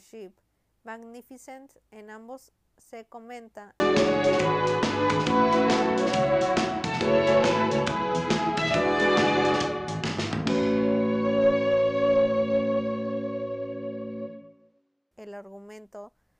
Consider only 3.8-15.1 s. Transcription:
Already playing: fingered electric bass E1, tine electric piano E3, string section F#4 G#4 D5
3.81 tine electric piano G#3 D4 E4 F#4 G#4
3.96 fingered electric bass F#1, string section F#4 G#4 C#5, kick, snare, closed hi-hat
4.24 closed hi-hat
4.32 snare
4.39 fingered electric bass G#1, string section D4 G#4 B4, kick, closed hi-hat
4.67 closed hi-hat
4.83 fingered electric bass G1, string section D4 G#4 B4, kick, snare, closed hi-hat
5.10 fingered electric bass G#1, kick, closed hi-hat
5.19 snare
5.26 fingered electric bass A1, tine electric piano A2 A3 C#4 E4 F#4 B4, string section E4 F#4 B4, kick, closed hi-hat
5.52 tine electric piano A3 C#4 E4 F#4 B4, closed hi-hat
5.69 fingered electric bass B1, string section A4, kick, snare, closed hi-hat
5.96 string section E4 F#4 C#5, closed hi-hat
6.06 snare
6.13 fingered electric bass C#2, kick, closed hi-hat
6.39 fingered electric bass B1, closed hi-hat
6.57 fingered electric bass E1, kick, snare, closed hi-hat
6.84 fingered electric bass F1, string section A4, kick, closed hi-hat
6.93 snare
7.00 fingered electric bass F#1, tine electric piano A3 E4 F#4 G#4 B4, string section E4 A4 C#5, kick, closed hi-hat
7.27 tine electric piano A3 E4 F#4 A4 G#5, closed hi-hat
7.34 tine electric piano B4
7.43 fingered electric bass G#1, string section B4, kick, snare, closed hi-hat
7.70 fingered electric bass C#2, string section C#5, closed hi-hat
7.87 fingered electric bass B1, string section E4 G#4 B4, kick, closed hi-hat
8.15 fingered electric bass E2, closed hi-hat
8.30 fingered electric bass E1, kick, snare, closed hi-hat
8.57 fingered electric bass D#1, string section E5, kick, closed hi-hat
8.66 snare
8.74 fingered electric bass E1, tine electric piano E3 G#3 D4 E4 F#4 B4, string section F#4 G#4 D5, kick, closed hi-hat
9.00 tine electric piano G#3 D4 E4 F#4 B4, closed hi-hat
9.17 fingered electric bass F#1, kick, snare, closed hi-hat
9.45 closed hi-hat
9.53 snare
9.60 fingered electric bass E1, kick, closed hi-hat
9.88 fingered electric bass G#1, closed hi-hat
10.04 fingered electric bass G1, kick, snare
10.18 snare
10.31 fingered electric bass G#1, floor tom
10.45 tine electric piano A1 A3 C#4 F#4, fingered electric bass A1, string section C#5, kick, china
10.49 tine electric piano B4

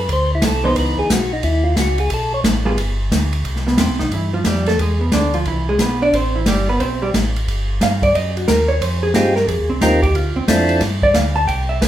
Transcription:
0.09 tonewheel organ D2 C5, kick, ride
0.35 tonewheel organ E4
0.42 tonewheel organ C2 A4, kick, snare, hi-hat pedal, ride
0.64 hollow-body jazz guitar E3 B3 D#4, tonewheel organ C5
0.75 tonewheel organ C#2 B4, kick, ride
0.97 tonewheel organ C#2 G#4
1.09 tonewheel organ B1 F#4, kick, snare, hi-hat pedal, ride
1.33 tonewheel organ D#4
1.43 tonewheel organ D#2 E4, kick, ride
1.64 tonewheel organ F4
1.76 tonewheel organ C#2 F#4, kick, snare, hi-hat pedal, ride
1.98 tonewheel organ G#4, ride
2.10 tonewheel organ B1 A4, kick, ride
2.34 tonewheel organ C#5
2.43 tonewheel organ A1, kick, snare, hi-hat pedal, ride
2.65 hollow-body jazz guitar G3 B3 F4 G#4
2.77 tonewheel organ G1, kick, ride
3.11 tonewheel organ D2, kick, snare, hi-hat pedal, ride
3.33 ride
3.44 tonewheel organ C2, kick, ride
3.56 snare
3.67 hollow-body jazz guitar B2 B3, snare
3.78 tonewheel organ E2, hollow-body jazz guitar C3 C4, kick, snare, hi-hat pedal, ride
3.89 tonewheel organ C2
3.99 tonewheel organ B1, hollow-body jazz guitar D#3 D#4, snare
4.11 tonewheel organ G2, hollow-body jazz guitar E3 E4, kick, ride
4.33 hollow-body jazz guitar F3 F4
4.44 tonewheel organ F2, hollow-body jazz guitar G3 G4, kick, snare, hi-hat pedal, ride
4.55 snare
4.66 hollow-body jazz guitar A3 A4, snare, ride
4.78 tonewheel organ E2, hollow-body jazz guitar G#3 G#4, kick, ride
5.01 hollow-body jazz guitar B2 B3
5.12 tonewheel organ D2, hollow-body jazz guitar D3 D4, kick, snare, hi-hat pedal, ride
5.34 hollow-body jazz guitar F3 F4, ride
5.45 tonewheel organ C2, hollow-body jazz guitar E3 E4, kick, ride
5.69 hollow-body jazz guitar G#3 G#4
5.79 tonewheel organ B1, hollow-body jazz guitar B3 B4, kick, snare, hi-hat pedal, ride
6.02 hollow-body jazz guitar D4 D5
6.12 tonewheel organ A1, hollow-body jazz guitar C4 C5, kick, ride
6.36 hollow-body jazz guitar E3 E4
6.45 tonewheel organ G1, hollow-body jazz guitar G3 G4, kick, snare, hi-hat pedal, ride
6.69 hollow-body jazz guitar B3 B4
6.80 tonewheel organ B1, hollow-body jazz guitar C4 C5, kick, ride
7.02 hollow-body jazz guitar G3 G4
7.13 tonewheel organ A1, kick, snare, hi-hat pedal, ride
7.36 ride
7.47 tonewheel organ G1, kick, ride
7.80 tonewheel organ G2, hollow-body jazz guitar F5, kick, snare, hi-hat pedal, ride
8.02 hollow-body jazz guitar D5, kick, ride
8.14 tonewheel organ F#2, hollow-body jazz guitar D#5, kick, ride
8.37 hollow-body jazz guitar F#4, ride
8.48 tonewheel organ D#2, hollow-body jazz guitar A#4, kick, snare, hi-hat pedal, ride
8.68 hollow-body jazz guitar C#5
8.81 tonewheel organ F2, hollow-body jazz guitar C5, kick, ride
9.03 hollow-body jazz guitar G#4
9.14 tonewheel organ G2 C4 D#4 F4 G4 G#4, hollow-body jazz guitar G4, kick, snare, hi-hat pedal, ride
9.36 hollow-body jazz guitar A#4, snare
9.48 tonewheel organ F2, hollow-body jazz guitar G#4, kick, ride
9.59 tonewheel organ D#2
9.70 tonewheel organ C2, hollow-body jazz guitar C4
9.81 tonewheel organ D#2 C4 D#4 F4 G4 A#4, hollow-body jazz guitar D#4, kick, snare, hi-hat pedal, ride
10.02 hollow-body jazz guitar G4, kick, ride
10.14 tonewheel organ D2, hollow-body jazz guitar F4, kick, ride
10.35 tonewheel organ D2, hollow-body jazz guitar C4
10.47 tonewheel organ F2 C4 D4 E4 F4 A4, kick, snare, hi-hat pedal, ride
10.69 ride
10.80 tonewheel organ G2, kick, snare, ride
11.02 hollow-body jazz guitar D5, kick
11.14 tonewheel organ D2, hollow-body jazz guitar F5, kick, snare, hi-hat pedal, ride
11.36 hollow-body jazz guitar A5
11.47 tonewheel organ C2, hollow-body jazz guitar G5, kick, ride
11.69 hollow-body jazz guitar E5
11.82 tonewheel organ B1, hollow-body jazz guitar B4, kick, snare, hi-hat pedal, ride

